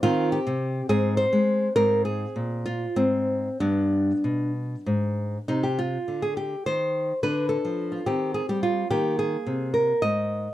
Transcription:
0.03 D#3 C4 F4
0.32 G4
0.47 C3
0.89 G#2 C4 G#4
1.17 C5
1.33 G#3
1.76 G#2 C4 A#4
2.05 G#4
2.36 A#2
2.66 F4
2.96 G#2 C4
3.60 G2 B3 D4
4.24 B2
4.86 G#2
5.48 C3 D#4
5.63 G4
5.79 F4
6.08 D3
6.22 G#4
6.37 G4
6.66 D#3 C5
7.23 D3 D4 B4
7.49 A4
7.65 F3
7.92 F4
8.06 D#3 C4 G4
8.34 G#4
8.49 G3 G4
8.63 F4
8.90 D#3 A#3 G4
9.19 G#4
9.46 C3
9.74 A#4
10.02 G#2 D#5

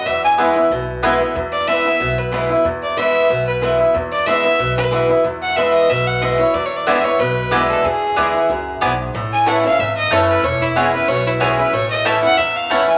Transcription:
0.06 E2 E5
0.24 G#5
0.38 E3 G#3 B3 E4 B4 G#5
0.56 B3 E4
0.70 B1 B2
1.03 E3 G#3 B3 E4 B4 G#5
1.20 B3 E4
1.35 E2
1.52 D5
1.68 E3 G#3 B3 E4 E5
1.85 B3 E4
2.00 B1 B2
2.18 B4
2.32 E3 G#3 B3 E4
2.50 B3 E4
2.65 E2
2.83 D5
2.97 E3 G#3 B3 E4 E5
3.30 B1 B2
3.47 B4
3.62 E3 G#3 B3 E4
3.79 B3 E4
3.94 E2
4.12 D5
4.26 E3 G#3 B3 E4 E5
4.44 B3 E4
4.59 B1 B2
4.77 B4
4.91 E3 G#3 B3 E4
5.09 B3 E4
5.24 E2
5.42 F#5
5.57 E3 G#3 B3 E4 E5
5.74 D#5
5.89 B1 B2 E5
6.07 F#5
6.21 E3 G#3 B3 E4 D#5
6.39 B3 E4 C#5
6.54 E2 D5
6.66 C#5
6.76 D5
6.87 D3 G#3 B3 E4 D5 E5 G#5
7.04 B3 E4 C#5
7.19 B1 B2 B4
7.51 D3 G#3 B3 E4 D5 G#5
7.69 A4
7.84 E2 G#4
8.16 D2 D3 G#3 B3 E4 D5 G#5
8.34 B3 E4
8.49 C#2 F#2
8.81 B1 G#2 B3 E4 D5 G#5
9.14 A1 A2
9.32 G#5
9.46 E3 A3 C#4 E4 C#5 F#5 A5
9.64 C#4 E4 F5
9.79 G#1 E2 E5
9.97 D#5
10.10 F#1 E3 A3 C#4 E4 C#5 A5
10.29 B4
10.43 E1 E2 C#5
10.62 E4
10.76 E3 G#3 B3 C#4 E4 G#4 C#5 G#5
10.93 C#4 E4 B4
11.08 B1 B2 C#5
11.27 E4
11.40 E3 G#3 B3 C#4 E4 G#4 C#5 G#5
11.58 C#4 E4 B4
11.73 A1 A2 C#5
11.91 D#5
12.05 E3 A3 C#4 E4 C#5 E5 A5
12.23 C#4 E4 F#5
12.37 E2 E5
12.56 F5
12.70 E3 A3 C#4 E4 C#5 F#5 A5
12.87 C#4 E4 G#5

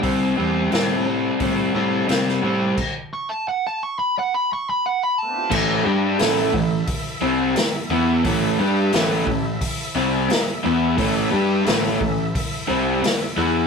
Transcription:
0.02 C2 C3 G3 C4, kick, open hi-hat
0.37 E2 C3 G3 C4
0.71 A2 C3 G3 C4, snare, open hi-hat
1.06 C3 G3 C4
1.40 A2 C3 G3 C4, kick, open hi-hat
1.74 A2 C3 G3 C4
2.07 C3 G3 C4, snare, open hi-hat
2.28 snare
2.42 A2 C3 G3 C4
2.77 kick, crash
3.13 C#6
3.29 A5
3.48 F#5
3.67 A5
3.83 C#6
3.99 B5
4.19 F#5
4.34 B5
4.53 C#6
4.70 B5
4.86 F#5
5.03 B5
5.18 A5
5.22 A3 B3
5.28 C4 D4
5.34 E4 F4
5.38 G4 A4
5.44 B4 C5
5.50 A1 A2 E3 A3 E4 A4 D5 E5, kick, crash
5.84 G2 G3 D4 G4
6.19 A1 A2 E3 A3, snare, open hi-hat
6.53 A1 A2 E3, kick
6.87 kick, open hi-hat
7.21 C2 C3 G3 C4
7.56 muted picked electric bass stroke, muted overdriven electric guitar stroke, snare, open hi-hat
7.90 E2 E3 B3 E4
8.24 A1 A2 E3 A3 E4 A4 E5, kick, open hi-hat
8.59 G2 G3 D4 G4
8.92 A1 A2 E3 A3, snare, open hi-hat
9.26 A1 A2 E3, kick
9.61 kick, open hi-hat
9.95 C2 C3 G3 C4
10.30 muted overdriven electric guitar stroke, muted picked electric bass stroke, snare, open hi-hat
10.63 E2 E3 B3 E4
10.97 A1 A2 E3 A3 E4 A4 E5, kick, open hi-hat
11.31 G2 G3 D4 G4
11.64 A1 A2 E3 A3, snare, open hi-hat
11.99 A1 A2 E3, kick
12.35 kick, open hi-hat
12.68 C2 C3 G3 C4
13.03 muted overdriven electric guitar stroke, muted picked electric bass stroke, snare, open hi-hat
13.37 E2 E3 B3 E4

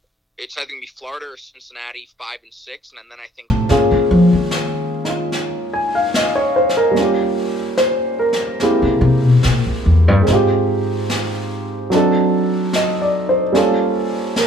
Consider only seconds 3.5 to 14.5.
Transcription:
Already playing: A3 C4 D#4 F4 G4
3.50 A2
3.69 G#2 G#3 A#3 C#4 F4 G#4, brush sweep, snare
3.91 C#3
4.11 F3
4.33 D#3
4.51 snare
5.05 D#4 F4, snare
5.32 brush sweep, snare
5.73 G#5
5.95 F5
6.14 D#5, snare
6.36 C#5
6.56 C5
6.69 snare
6.77 A#4
6.91 G3 A#3
6.96 C#4 F4, brush sweep, snare
7.02 G4
7.77 C5, snare
8.19 A#4
8.33 snare
8.60 G#3 A#3 C4 E4 G4, brush sweep, snare
8.82 C#3
9.01 C3
9.23 B2
9.43 A#2, snare
9.66 C#2
9.86 E2
10.08 G2
10.22 G#3 C4
10.27 G#2 D#4 F4, brush sweep, snare
10.33 G4
11.10 snare
11.90 F#3 C4 D4 D#4, brush sweep, snare
11.96 A4
12.73 D#5, snare
13.02 D5
13.29 C5
13.52 G3 A#3 C#4 F4, brush sweep, snare
13.57 A4
14.36 A#4, snare

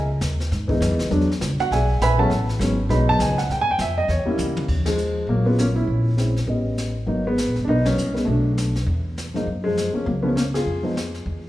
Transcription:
Already playing: C#2
0.21 D#2, snare, hi-hat pedal
0.40 snare
0.51 G#2, brush sweep, snare
0.68 E3 G#3 B3 D#4, kick
0.81 F#2, snare, hi-hat pedal
0.90 E2
0.99 C#2, snare
1.10 E2 F#3 G#3 B3 D4, brush sweep, snare
1.21 snare
1.31 snare
1.41 C#2, snare, hi-hat pedal
1.59 F#4 F#5, muted upright bass stroke, snare
1.71 B1 G#4 D5 E5 G#5, brush sweep, snare
2.00 A#1 B4 E5 G#5 B5, snare, hi-hat pedal
2.18 F#3 G#3 B3 C#4 A4 E5 F#5 A5
2.30 A1, brush sweep, snare
2.49 snare
2.59 G#1 F#3 G#3 B3 C#4, snare, hi-hat pedal
2.89 B1 F#3 G#3 B3 D#4 B5, brush sweep, snare
3.09 A5
3.19 C#2 G#5, snare, hi-hat pedal
3.38 F#5, snare
3.49 D#2 G5, brush sweep, snare
3.61 G#5
3.71 G5
3.79 F2 E5, snare, hi-hat pedal
3.98 D#5
4.08 E2 C#5, brush sweep, snare
4.25 G3 A#3 C#4 E4, muted upright bass stroke
4.38 C#2, hi-hat pedal, high tom
4.57 high tom
4.68 D#2, brush sweep, kick, crash
4.86 F3 G#3, snare, ride
4.98 hi-hat pedal
5.27 A#1 F#3 A#3, brush sweep
5.46 F#3 G#3 A#3 B3 C#4 F4
5.58 A#3 C#4, snare, hi-hat pedal
5.76 C#4 E4
5.87 A#1, brush sweep
6.17 G#3 C4 C#4 E4, snare, hi-hat pedal
6.36 snare
6.47 A1 G3 B3 C#4 D#5, brush sweep
6.78 snare, hi-hat pedal
7.06 G#1 F#3 A#3 B3 D#4, brush sweep
7.27 G#3 B3
7.38 snare, hi-hat pedal
7.47 A#1
7.56 G1, snare
7.64 B1 D4, brush sweep
7.69 B3 D#4
7.85 F#3 A#3 B3 C#4, snare, ride
7.97 C2, hi-hat pedal
8.14 G#3 B3, snare
8.25 B1 F#3 A3 C#4, brush sweep
8.29 D4
8.57 snare, hi-hat pedal
8.76 snare
8.86 E2, brush sweep
9.18 snare, hi-hat pedal
9.34 F3 G#3 A#3 D#4, snare
9.46 F#2, brush sweep
9.64 F3 G#3
9.77 snare, hi-hat pedal
9.93 F3 G#3 A#3 C#4, muted upright bass stroke
10.06 C#2 F#3 A#3, brush sweep
10.23 F3 G#3 A#3 B3 C#4
10.36 A#3 C#4, snare, hi-hat pedal
10.54 F4 G#4, snare, ride
10.66 F2, brush sweep
10.83 F3 G#3 B3 D#4
10.97 snare, hi-hat pedal
11.14 snare
11.26 E2, brush sweep

